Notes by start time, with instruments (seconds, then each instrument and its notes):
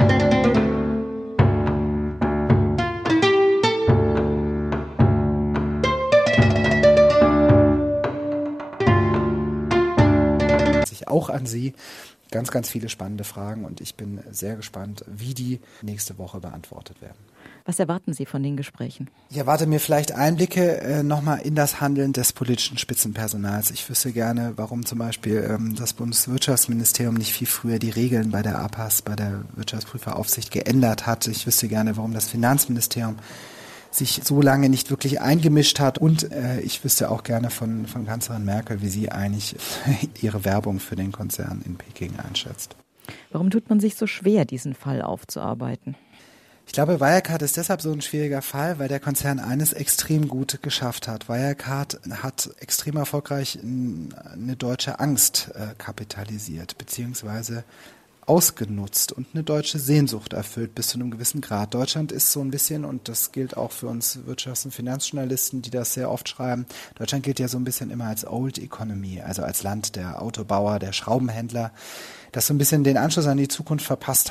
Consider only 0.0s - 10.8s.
0.00 grand piano D2, darbuka dum, frame drum
0.09 oud C4
0.20 oud D4
0.31 oud C4
0.44 oud B3
0.54 oud A3, darbuka tek, frame drum
0.70 darbuka ka
0.84 darbuka ka
1.11 darbuka ka
1.39 grand piano D2, darbuka dum, frame drum
1.66 darbuka tek, frame drum
1.94 darbuka ka
2.21 grand piano D2, darbuka tek, frame drum
2.49 grand piano D2, darbuka dum, frame drum
2.78 oud F4
3.05 oud F4, darbuka tek, frame drum
3.10 oud E4
3.19 oud G4, darbuka ka
3.33 darbuka ka
3.60 oud A4, darbuka ka
3.87 grand piano D2, darbuka dum, frame drum
4.15 darbuka tek, frame drum
4.44 darbuka ka
4.72 darbuka tek, frame drum
4.99 grand piano D2, darbuka dum, frame drum
5.54 darbuka tek, frame drum
5.69 darbuka ka
5.83 oud C5, darbuka ka
6.12 oud D5
6.26 oud E5
6.33 grand piano D2, oud E5
6.38 oud E5, frame drum, darbuka dum
6.50 oud E5
6.55 oud E5
6.64 oud E5, darbuka tek, frame drum
6.71 oud E5
6.83 oud D5
6.94 oud D5, darbuka ka
7.10 oud D4
7.21 grand piano D2, darbuka tek, frame drum
7.48 grand piano D2, darbuka dum, frame drum
7.63 darbuka ka
7.76 darbuka ka
8.04 darbuka tek, frame drum
8.18 darbuka ka
8.32 darbuka tek
8.46 darbuka ka
8.60 darbuka tek
8.73 darbuka ka
8.80 oud G4
8.87 grand piano D2, oud F4, frame drum, darbuka dum
9.14 darbuka tek, frame drum
9.71 oud F4, darbuka tek, frame drum
9.97 grand piano D2, oud D4, frame drum, darbuka dum
10.40 oud D4
10.49 oud D4
10.54 darbuka tek, frame drum
10.59 oud D4
10.66 oud D4
10.73 oud D4